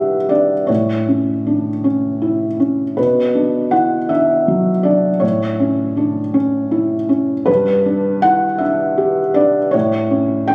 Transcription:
Already playing: G2 D4 E4 G4 B4 E5 F#5
0.29 D4 D5
0.67 A2 C#5
1.08 C#4
1.47 D4
1.84 C#4
2.22 E4
2.60 C#4
2.97 B2 B4
3.35 D4
3.71 E4 F#5
4.09 D4 E5
4.48 F#3
4.83 D4 D5
5.20 A2 C#5
5.60 C#4
5.97 D4
6.34 C#4
6.71 E4
7.09 C#4
7.46 G2 B4
7.86 D4
8.22 E4 F#5
8.58 D4 E5
8.98 G4
9.34 D4 D5
9.71 A2 C#5
10.11 C#4
10.48 D4 G5

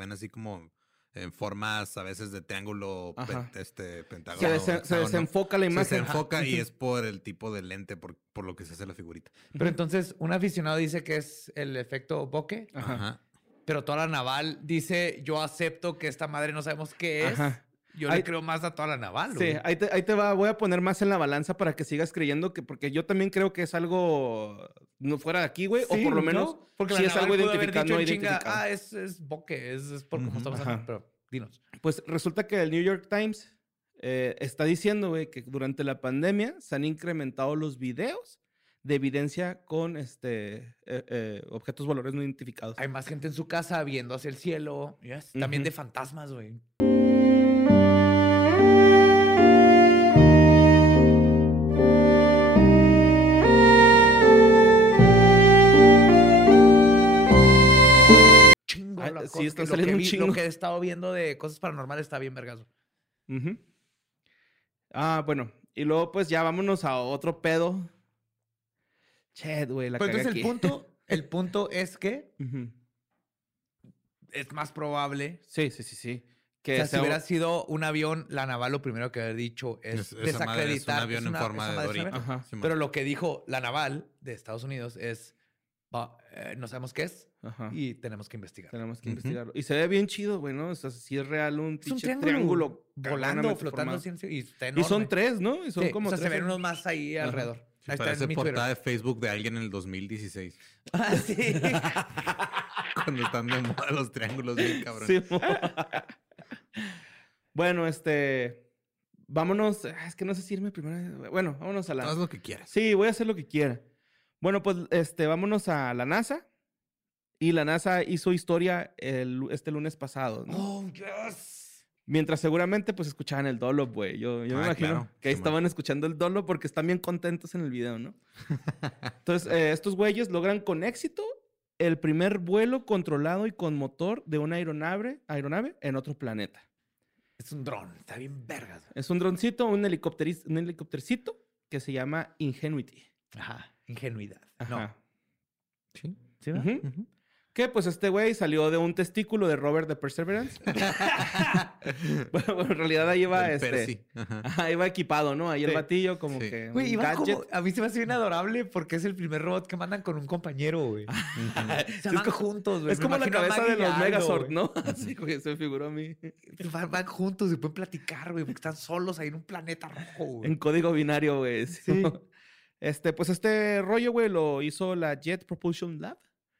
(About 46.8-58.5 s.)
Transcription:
Already playing: G2 A#3 C4 D4
46.80 G4 C5
47.66 G2 D4 D5
48.56 A#3 D4 G4 G5
49.37 A#3 D4 F4 G4 F5
50.14 D#2 D#4 D#5
50.94 A#3 C4 G4
51.74 D4 D5
51.78 A#3 C4 G4
52.55 C2 D#4 D#5
53.43 A#3 C4 G4 A#4 A#5
54.22 A#3 C4 G4 A4 A5
54.96 A#1 G4
55.00 G5
55.73 A#3 D4 G4
56.08 F4 F5
56.46 A#3 D4 G4
56.50 G5
57.31 C2 C5 C6
58.09 A3 D#4 A4

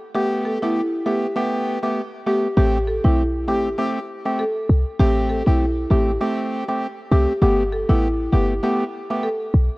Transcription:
0.14 A3 B3 G4
0.45 A4
0.62 A3 B3 E4 G4
1.06 A3 B3 G4
1.36 A3 B3 G4
1.83 A3 B3 G4
2.26 A3 B3 G4
2.57 A1 A3 C4 G4
2.87 A4
3.04 B1 A3 C4 E4 G4
3.48 A1 A3 C4 G4
3.78 A3 C4 G4
4.25 A3 C4 G4
4.39 A4
4.69 C2
5.00 A1 A3 C4 G4
5.30 A4
5.46 B1 A3 C4 E4 G4
5.90 A1 A3 C4 G4
6.21 A3 C4 G4
6.68 A3 C4 G4
7.11 C2 A3 C4 G4
7.42 G1 A3 B3 G4
7.72 A4
7.89 A1 A3 B3 E4 G4
8.32 G1 A3 B3 G4
8.63 A3 B3 G4
9.10 A3 B3 G4
9.23 A4
9.54 B1

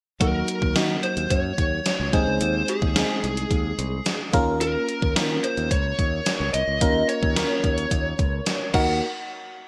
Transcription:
0.20 D#2 F#3 A#3 D#4 F#4 A#4, kick, closed hi-hat
0.48 closed hi-hat
0.62 D#2, kick
0.75 D#3 F#3 A#3 D#4 F#4, snare, closed hi-hat
1.03 C5, closed hi-hat
1.17 D#2, closed hi-hat
1.30 F#2 C#5, kick, closed hi-hat
1.58 D#2, kick, closed hi-hat
1.86 snare, closed hi-hat
2.00 C#2
2.13 D#2 G#3 C4 D#4 G#4 C5, kick, closed hi-hat
2.27 C#2
2.41 D#2, closed hi-hat
2.68 G#4, closed hi-hat
2.82 D#2, kick
2.95 G#3 C4 D#4 G#4, snare, closed hi-hat
3.24 C2, closed hi-hat
3.37 closed hi-hat
3.51 D#2, kick, closed hi-hat
3.79 C2, closed hi-hat
4.06 snare, closed hi-hat
4.33 D#2 A#3 C#4 F4 A#4, kick, closed hi-hat
4.61 A#4, closed hi-hat
4.89 closed hi-hat
5.02 D#2, kick
5.15 D#3 A#3 C#4 F4 A#4, snare, closed hi-hat
5.44 C5, closed hi-hat
5.57 D#2, closed hi-hat
5.71 C#2 C#5, kick, closed hi-hat
5.99 D#2, kick, closed hi-hat
6.26 snare, closed hi-hat
6.40 C#2
6.54 C2 D#5, closed hi-hat
6.68 C#2
6.81 D#2 A#3 C#4 F4 A#4, kick, closed hi-hat
7.09 C#5, closed hi-hat
7.23 D#2, kick
7.36 A#3 C#4 F4 A#4, snare, closed hi-hat
7.64 D#2, kick, closed hi-hat
7.78 closed hi-hat
7.91 D#2, kick, closed hi-hat
8.19 C#2, kick, closed hi-hat
8.46 snare, closed hi-hat
8.74 D#2 A#3 D#4 F#4 A#4 F#5, kick, crash

